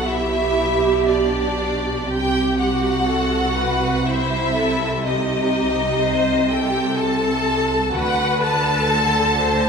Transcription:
Already playing: double bass section B1, cello section B2
0.07 violin section E4 E5, viola section G4
1.09 violin section D4 D5
2.07 double bass section C2, cello section C3, viola section G4, violin section G4 G5
2.59 violin section F#4 F#5
3.08 viola section A4
3.58 viola section B4
4.07 violin section E4 E5, viola section C5
4.55 viola section A4
5.05 violin section D#4 D#5, viola section G4
6.02 viola section C5
6.50 violin section G4 G5, viola section A4
6.98 violin section A4 A5
7.93 double bass section D2, cello section D3, violin section F#4 F#5, viola section B4
8.40 violin section A4 A5
8.88 viola section A4
9.36 viola section C5

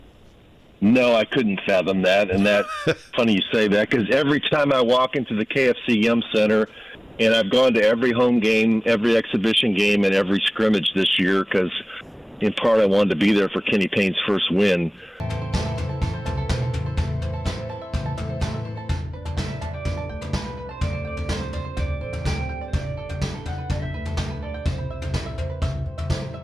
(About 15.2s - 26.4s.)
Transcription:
Already playing: upright bass A1, fiddle C4, five-string banjo C5 A5, clean electric guitar E5
15.29 twelve-string acoustic guitar E3 C4 E4 A4, five-string banjo A4, floor tom
15.42 five-string banjo C5
15.53 twelve-string acoustic guitar A2 E3 C4 E4 A4, five-string banjo A5, kick, snare, floor tom
15.65 five-string banjo A4
15.77 twelve-string acoustic guitar E3 C4 E4 A4, five-string banjo C5, floor tom
15.89 twelve-string acoustic guitar C4 E4 A4, five-string banjo A5
16.02 upright bass A1, five-string banjo A4, kick, floor tom
16.13 twelve-string acoustic guitar C4 E4 A4, five-string banjo C5
16.25 upright bass C2, twelve-string acoustic guitar E3 C4 E4 A4, five-string banjo A5, floor tom
16.37 five-string banjo A4
16.49 upright bass B1, twelve-string acoustic guitar A2 E3 C4 E4 A4, five-string banjo C5, kick, snare, floor tom
16.61 twelve-string acoustic guitar C4 E4 A4, five-string banjo A5
16.73 upright bass A1, floor tom
16.85 twelve-string acoustic guitar C4 E4 A4, five-string banjo C5
16.97 upright bass A1, twelve-string acoustic guitar A2 E3 C4 E4 A4, steel-string acoustic guitar A2, five-string banjo A5, kick, floor tom
17.21 twelve-string acoustic guitar E3 C4 E4 A4, steel-string acoustic guitar E4, five-string banjo C5, floor tom
17.33 twelve-string acoustic guitar C4 E4 A4, five-string banjo A5
17.44 twelve-string acoustic guitar A2 E3 C4 E4 A4, steel-string acoustic guitar C5, five-string banjo E5, kick, snare
17.58 five-string banjo C5
17.68 twelve-string acoustic guitar E3 C4 E4 A4, steel-string acoustic guitar E4, five-string banjo A5
17.82 five-string banjo E5
17.92 upright bass A1, twelve-string acoustic guitar E3 C4 E4 A4, steel-string acoustic guitar E3, five-string banjo C5, kick, floor tom
18.04 twelve-string acoustic guitar C4 E4 A4, five-string banjo A5
18.16 upright bass A1, twelve-string acoustic guitar E3 C4 E4 A4, steel-string acoustic guitar A3, five-string banjo E5, floor tom
18.28 twelve-string acoustic guitar C4 E4 A4, five-string banjo C5
18.40 twelve-string acoustic guitar A2 E3 C4 E4 A4, steel-string acoustic guitar B2, five-string banjo A5, kick, snare
18.54 five-string banjo E5
18.63 steel-string acoustic guitar A2, twelve-string acoustic guitar E3 C4 E4 A4, five-string banjo C5
18.75 twelve-string acoustic guitar C4 E4 A4, five-string banjo A5
18.89 upright bass G1, steel-string acoustic guitar G2, five-string banjo A5, kick, floor tom
19.13 steel-string acoustic guitar D4, five-string banjo B4
19.25 five-string banjo A5, floor tom
19.37 steel-string acoustic guitar G3, clean electric guitar E5, five-string banjo G5, kick, snare
19.49 five-string banjo B4
19.61 steel-string acoustic guitar D4, five-string banjo A5, floor tom
19.73 clean electric guitar D5, five-string banjo G5
19.85 upright bass G1, steel-string acoustic guitar A4, five-string banjo B4, kick, floor tom
19.97 five-string banjo A5
20.09 upright bass D2, steel-string acoustic guitar B4, five-string banjo G5
20.21 five-string banjo B4, floor tom
20.33 upright bass C2, steel-string acoustic guitar B2, clean electric guitar B4, five-string banjo A5, kick, snare
20.45 five-string banjo G5
20.57 steel-string acoustic guitar C3, five-string banjo B4
20.69 clean electric guitar C5, five-string banjo A5
20.81 upright bass D2, steel-string acoustic guitar D3, five-string banjo D5, clean electric guitar D5, kick, floor tom
20.93 five-string banjo C5
21.05 steel-string acoustic guitar C4, clean electric guitar D5, five-string banjo G5
21.17 five-string banjo D5, floor tom
21.29 steel-string acoustic guitar G3, five-string banjo C5, clean electric guitar C5, kick, snare
21.41 five-string banjo G5
21.53 steel-string acoustic guitar C4, clean electric guitar C5, five-string banjo D5, floor tom
21.65 five-string banjo C5
21.77 upright bass D2, steel-string acoustic guitar G4, clean electric guitar D5, five-string banjo G5, kick, floor tom
22.01 upright bass A1, steel-string acoustic guitar A4, five-string banjo C5
22.13 five-string banjo G5, floor tom
22.24 upright bass D2, steel-string acoustic guitar C4, five-string banjo D5, clean electric guitar G5, kick, snare
22.37 five-string banjo C5
22.49 steel-string acoustic guitar G3, five-string banjo G5
22.61 five-string banjo D5
22.68 clean electric guitar C5
22.73 upright bass G1, steel-string acoustic guitar G2, clean electric guitar D5, five-string banjo G5, kick, floor tom
22.97 steel-string acoustic guitar D4, five-string banjo A4
23.09 five-string banjo G5, floor tom
23.22 steel-string acoustic guitar G3, five-string banjo B4, kick, snare
23.34 five-string banjo A4
23.46 steel-string acoustic guitar D4, clean electric guitar F#5, five-string banjo G5, floor tom
23.58 five-string banjo B4
23.70 upright bass G1, five-string banjo A4, steel-string acoustic guitar A4, clean electric guitar E5, kick, floor tom
23.82 five-string banjo G5
23.94 upright bass D2, five-string banjo B4, steel-string acoustic guitar B4
24.05 five-string banjo A4, floor tom
24.17 upright bass D2, steel-string acoustic guitar A2, five-string banjo G5, kick, snare
24.30 five-string banjo B4
24.42 steel-string acoustic guitar B2, five-string banjo A4, clean electric guitar D5
24.54 five-string banjo G5
24.65 upright bass C2, steel-string acoustic guitar C3, clean electric guitar C5, five-string banjo C5, kick, floor tom
24.78 five-string banjo B5
24.90 steel-string acoustic guitar E4, five-string banjo E5
25.02 five-string banjo C5, floor tom
25.14 steel-string acoustic guitar G3, five-string banjo B5, kick, snare
25.26 five-string banjo E5
25.38 steel-string acoustic guitar E4, five-string banjo C5, floor tom
25.50 five-string banjo B4
25.62 upright bass C2, steel-string acoustic guitar G4, five-string banjo E5, kick, floor tom
25.86 upright bass G2, steel-string acoustic guitar C5
25.98 five-string banjo E5, floor tom
26.10 upright bass G2, steel-string acoustic guitar E4, five-string banjo C5, kick, snare
26.33 steel-string acoustic guitar G3, five-string banjo E5

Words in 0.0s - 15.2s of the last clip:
No, I couldn't fathom that, and that funny you say that because every time I walk into the KFC Yum Center, and I've gone to every home game, every exhibition game, and every scrimmage this year because, in part, I wanted to be there for Kenny Payne's first win.